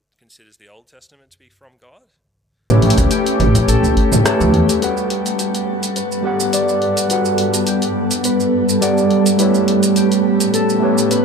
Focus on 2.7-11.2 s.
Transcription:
Already playing: A1 A3 C#4 E4 G4 A4 B4 C#5
2.82 open hi-hat, high conga
2.90 open hi-hat
2.98 C#2, kick, open hi-hat, low conga, shaker
3.11 G4, open hi-hat, shaker
3.26 open hi-hat, shaker
3.40 A1, kick, mid tom, open hi-hat
3.55 open hi-hat, high conga, low conga, shaker
3.68 A1 A4, open hi-hat, shaker
3.83 C#2, shaker
3.97 kick, open hi-hat
4.12 mid tom, low conga, shaker
4.24 A3 G4 A4 B4 C#5, cross-stick, open hi-hat, shaker
4.40 C#2, high conga, shaker
4.54 E2, open hi-hat
4.69 open hi-hat, shaker
4.80 G2 G3 B3 F#4 A4 B4 F#5, open hi-hat, shaker
4.84 F#5
4.97 shaker
5.10 open hi-hat
5.26 open hi-hat, shaker
5.39 G4, open hi-hat, shaker
5.55 open hi-hat, shaker
5.83 open hi-hat, shaker
5.96 B4, open hi-hat, shaker
6.12 shaker
6.23 G3 G4 B4
6.27 F#5
6.40 shaker
6.53 D5, open hi-hat, shaker
6.69 shaker
6.82 open hi-hat
6.97 open hi-hat, shaker
7.08 G3 F#4 B4, open hi-hat, shaker
7.13 F#5
7.25 shaker
7.38 open hi-hat
7.54 open hi-hat, shaker
7.67 G4, open hi-hat, shaker
7.82 open hi-hat, shaker
8.11 open hi-hat, shaker
8.24 B4, open hi-hat, shaker
8.40 shaker
8.69 shaker
8.81 G3 G4 B4 D5 F#5, open hi-hat, shaker
8.98 shaker
9.11 open hi-hat
9.26 open hi-hat, shaker
9.37 A2 A3 C#4 E4 G4 B4, open hi-hat, shaker
9.42 C#5
9.54 shaker
9.68 open hi-hat
9.83 open hi-hat, shaker
9.96 G4, open hi-hat, shaker
10.12 open hi-hat, shaker
10.40 open hi-hat, shaker
10.54 A4, open hi-hat, shaker
10.69 shaker
10.80 A3 G4 B4
10.85 C#5
10.98 shaker
11.11 B4, open hi-hat, shaker

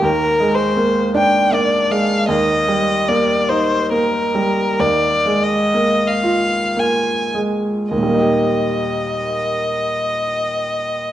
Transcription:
0.02 D#2 A#4
0.40 G#3
0.55 C5
0.77 A#3
1.15 D4 G5
1.52 A#3 D5
1.90 G#3 F5
2.28 D#2 D#5
2.68 G3
3.09 A#3 D5
3.49 D#4 C5
3.91 A#3 A#4
4.35 G3
4.79 D#2 D5
5.26 G#3
5.43 D#5
5.74 A#3
6.07 F5
6.23 F4
6.77 A#3 G#5
7.35 G#3
7.91 D#2 D#5
7.98 A#2
8.03 G3
8.08 A#3
8.14 D#4
8.20 G4

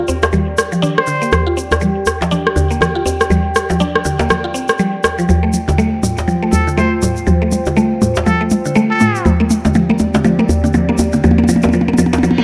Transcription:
Already playing: G4 D5 G5
0.08 C4, djembe tone, shaker
0.23 cross-stick, djembe slap, shaker
0.32 G3, mid tom, djembe tone, shaker
0.58 cross-stick, shaker
0.72 F3, shaker
0.82 D4, mid tom, shaker
0.98 C5, cross-stick
1.07 D3, shaker
1.22 A#3, shaker
1.32 cross-stick, mid tom, djembe bass, shaker
1.47 F4
1.57 C4, shaker
1.71 cross-stick, djembe slap, djembe tone, shaker
1.81 G3, mid tom, shaker
2.06 cross-stick, djembe tone, shaker
2.21 F3, djembe slap, shaker
2.31 D4, mid tom, shaker
2.47 cross-stick
2.56 D3, djembe bass, shaker
2.71 A#3, shaker
2.81 cross-stick, mid tom, djembe tone, shaker
2.95 F4
3.06 C4, djembe tone, shaker
3.20 cross-stick, shaker
3.30 G3, mid tom, djembe bass, shaker
3.55 cross-stick, shaker
3.70 F3, djembe slap, djembe tone, shaker
3.80 D4, mid tom, shaker
3.95 cross-stick
4.05 D3, djembe tone, shaker
4.19 A#3, djembe slap, shaker
4.30 cross-stick, mid tom, djembe tone, shaker
4.44 F4
4.54 C4, shaker
4.68 cross-stick, shaker
4.79 G3, mid tom, shaker
5.04 cross-stick, djembe slap, shaker
5.19 F3, shaker
5.29 F3 F4 C5, mid tom, djembe bass, shaker
5.43 A3
5.53 mid tom, shaker
5.68 D3, djembe slap, djembe tone, shaker
5.78 A3, mid tom, shaker
6.03 A2, mid tom, djembe tone, shaker
6.18 djembe slap, shaker
6.28 F3, mid tom, shaker
6.43 A3
6.52 A4, mid tom, djembe bass, shaker
6.67 D3, shaker
6.77 A3 C5, mid tom, djembe tone, shaker
7.02 A2, mid tom, djembe tone, shaker
7.17 shaker
7.27 F3, mid tom, djembe bass, shaker
7.42 A3
7.52 mid tom, shaker
7.66 D3, djembe slap, djembe tone, shaker
7.77 A3, mid tom, shaker
8.02 A2, mid tom, djembe tone, shaker
8.15 djembe slap, shaker
8.26 F3 A4, mid tom, djembe tone, shaker
8.41 A3
8.50 mid tom, shaker
8.65 D3, shaker
8.75 A3, mid tom, shaker
8.90 A4
9.00 A2, mid tom, shaker
9.15 shaker
9.25 F3 C4 G4 D5, mid tom, djembe bass, shaker
9.40 A#3, mid tom
9.50 mid tom, shaker
9.65 D3, mid tom, djembe slap, djembe tone, shaker
9.74 F3, mid tom, shaker
9.90 A#3, mid tom
9.99 mid tom, djembe tone, shaker
10.14 D3, mid tom, djembe slap, shaker
10.24 F3, mid tom, shaker
10.39 A#3, mid tom
10.49 mid tom, djembe bass, shaker
10.64 D3, mid tom, shaker
10.74 F3, mid tom, djembe tone, shaker
10.89 A#3, mid tom
10.98 mid tom, djembe tone, shaker
11.12 D3, mid tom, shaker
11.24 F3, mid tom, djembe bass, shaker
11.31 mid tom
11.38 A#3, mid tom
11.44 mid tom
11.48 F3, mid tom, shaker
11.56 mid tom
11.62 A#3, mid tom, djembe slap, djembe tone, shaker
11.69 mid tom, shaker
11.73 F3, mid tom
11.81 mid tom
11.88 A#3, mid tom
11.93 mid tom
11.98 F3, mid tom, djembe tone, shaker
12.06 mid tom
12.13 A#3, mid tom, djembe slap, shaker
12.18 mid tom
12.23 F3, mid tom, reverse cymbal, djembe tone, shaker
12.31 mid tom
12.38 A#3, mid tom

